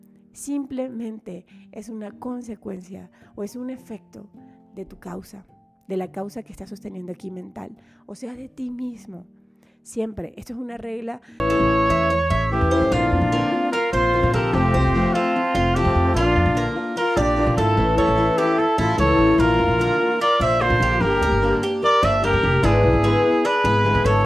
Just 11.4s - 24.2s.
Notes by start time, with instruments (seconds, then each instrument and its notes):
Already playing: upright bass A1, steel-string acoustic guitar E3 A3 C#4 E4, trumpet C#5
11.50 cuban tres A4
11.60 upright bass A1
11.89 upright bass E2, cuban tres E5
12.10 cuban tres C#5, muted steel-string acoustic guitar stroke
12.30 upright bass A1, cuban tres E5
12.50 steel-string acoustic guitar E3 A3 C#4 E4, flute E4, trumpet G4
12.61 upright bass E2
12.71 steel-string acoustic guitar A3 C#4 E4, cuban tres C5
12.81 upright bass G1
12.91 upright bass A#1, steel-string acoustic guitar D3 A#3 C4 F4, flute D4, cuban tres F4, trumpet F4
13.12 upright bass F2, steel-string acoustic guitar A#3 C4 F4
13.21 upright bass A#1
13.32 steel-string acoustic guitar D3 A#3 C4 F4, cuban tres A#4
13.52 steel-string acoustic guitar A#3 C4 F4
13.72 flute F4, cuban tres F4, trumpet A#4, muted steel-string acoustic guitar stroke
13.93 upright bass A#1, steel-string acoustic guitar A#3 C4 F4, flute F4, trumpet C5, cuban tres C5
14.13 steel-string acoustic guitar D3 A#3 C4 F4
14.23 upright bass A#2
14.33 upright bass A#1, flute G4, cuban tres A4, trumpet A#4
14.53 upright bass F1, steel-string acoustic guitar C3 F3 A3 C4 F4, flute C4, trumpet G4
14.74 upright bass C2, steel-string acoustic guitar A3 C4 F4, cuban tres C5
14.85 upright bass F1
14.94 steel-string acoustic guitar C3 F3 A3 C4 F4
15.13 steel-string acoustic guitar A3 C4 F4, flute C4, trumpet F4, cuban tres A4
15.36 muted steel-string acoustic guitar stroke
15.55 upright bass F1, steel-string acoustic guitar A3 C4 F4, cuban tres F4
15.75 steel-string acoustic guitar C3 F3 A3 C4 F4, flute C4, trumpet G4, cuban tres A4
15.85 upright bass F2
15.95 upright bass F2
16.14 upright bass A#1, steel-string acoustic guitar D3 A#3 D4, flute D4, trumpet F4, cuban tres F4
16.18 steel-string acoustic guitar F4
16.35 upright bass F2, steel-string acoustic guitar A#3 D4 F4
16.45 upright bass A#1
16.55 steel-string acoustic guitar D3 A#3 D4 F4, cuban tres A#4
16.76 steel-string acoustic guitar A#3 D4 F4
16.96 cuban tres F4, flute F4, trumpet A#4, muted steel-string acoustic guitar stroke
17.16 upright bass A#1, steel-string acoustic guitar A#3 D4 F4, flute D4, trumpet G4, cuban tres D5
17.36 steel-string acoustic guitar D3 A#3 D4 F4
17.47 upright bass A#2
17.57 upright bass G#1, flute E4, trumpet A4, cuban tres A4
17.77 upright bass A1, steel-string acoustic guitar E3 A3 C#4 E4
17.97 upright bass E2, steel-string acoustic guitar A3 C#4 E4, flute E4, trumpet A4, cuban tres C#5
18.08 upright bass A1
18.16 steel-string acoustic guitar E3 A3 C#4 E4
18.38 steel-string acoustic guitar A3 C#4 E4, flute E4, trumpet G4, cuban tres A4
18.58 flute E4, trumpet A4, muted steel-string acoustic guitar stroke
18.78 upright bass A1, steel-string acoustic guitar A3 C#4 E4, cuban tres E4, flute F4, trumpet A4
18.97 upright bass C#2, steel-string acoustic guitar E3 A3 C#4 E4, cuban tres A4, flute A4, trumpet C#5
19.18 upright bass A1
19.38 upright bass A#1, steel-string acoustic guitar D3 A#3 D4 F4, cuban tres F4, flute F4, trumpet A#4
19.59 upright bass F2, steel-string acoustic guitar A#3 D4 F4
19.68 upright bass A#1
19.78 steel-string acoustic guitar D3 A#3 D4 F4, cuban tres A#4
20.00 steel-string acoustic guitar A#3 D4 F4
20.20 cuban tres F4, flute A#4, trumpet D5, muted steel-string acoustic guitar stroke
20.39 upright bass A#1, steel-string acoustic guitar A#3 D4 F4, flute C5, cuban tres D5, trumpet E5
20.60 steel-string acoustic guitar D3 A#3 D4 F4, flute F4, trumpet C5
20.70 upright bass A#2
20.80 upright bass A#1, cuban tres G4
21.01 upright bass G1, steel-string acoustic guitar D3 G3 A#3 D4 G4, flute G4, trumpet A#4
21.22 upright bass D2, steel-string acoustic guitar A#3 D4 G4, cuban tres A#4
21.31 upright bass G1
21.42 steel-string acoustic guitar D3 G3 A#3 D4 G4
21.62 steel-string acoustic guitar A#3 D4 G4, cuban tres G4
21.82 flute A#4, trumpet D5, muted steel-string acoustic guitar stroke
22.02 upright bass G1, steel-string acoustic guitar A#3 D4 G4, cuban tres D4, flute C5, trumpet E5
22.22 steel-string acoustic guitar D3 G3 A#3 D4 G4, flute G4, cuban tres G4, trumpet A#4
22.33 upright bass G2
22.43 upright bass F1
22.63 upright bass G#1, steel-string acoustic guitar D3 G#3 B3 E4 G#4, cuban tres D4, flute E4, trumpet G#4
22.83 upright bass B1, steel-string acoustic guitar B3 E4 G#4
22.93 upright bass G#1
23.03 steel-string acoustic guitar D3 G#3 B3 E4 G#4, cuban tres G#4
23.24 steel-string acoustic guitar B3 E4 G#4
23.45 cuban tres D4, flute G#4, trumpet B4, muted steel-string acoustic guitar stroke
23.64 upright bass G#1, steel-string acoustic guitar B3 E4 G#4, cuban tres B4
23.84 steel-string acoustic guitar D3 G#3 B3 E4 G#4
23.95 upright bass G#2
24.04 upright bass G#1, flute A4, cuban tres A4, trumpet C#5